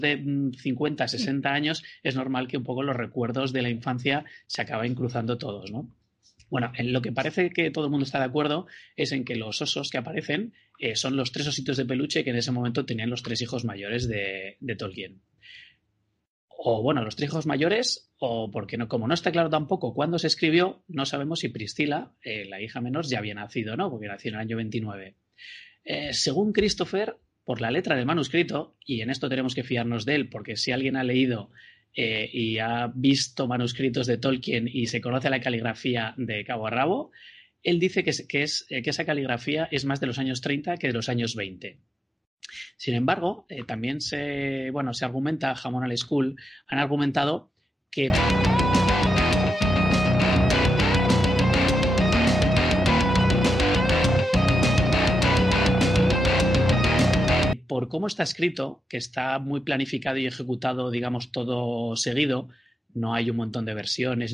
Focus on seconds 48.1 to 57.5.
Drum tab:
RD |b---b---b-------|b---b---b---b---|b---b---b---b---|b---b---b---b---|
SD |----o-------o---|----o-------o---|----o-------o---|----o-------o---|
T2 |--------------o-|----------------|----------------|----------------|
FT |---------------o|----------------|----------------|----------------|
BD |oooo-oooo-o-----|oooo-ooooooo-ooo|oooo-oooo-oo-ooo|oooo-ooooooo-ooo|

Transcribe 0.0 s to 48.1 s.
de 50, mm, 60 años es normal que un poco los recuerdos de la infancia se acaben cruzando todos, ¿no? Bueno, en lo que parece que todo el mundo está de acuerdo es en que los osos que aparecen eh, son los tres ositos de peluche que en ese momento tenían los tres hijos mayores de, Tolkien. O bueno, los tres hijos mayores, o porque no, como no está claro tampoco cuándo se escribió, no sabemos si Priscila, eh, la hija menor, ya había nacido, ¿no? Porque nació en el año 29. Eh, según Christopher, por la letra del manuscrito, y en esto tenemos que fiarnos de él, porque si alguien ha leído eh, y ha visto manuscritos de Tolkien y se conoce la caligrafía de cabo a rabo, él dice que, eh, que, esa caligrafía es más de los años 30 que de los años 20. Sin embargo, eh, también se, bueno, se argumenta, Jamón al School, han argumentado que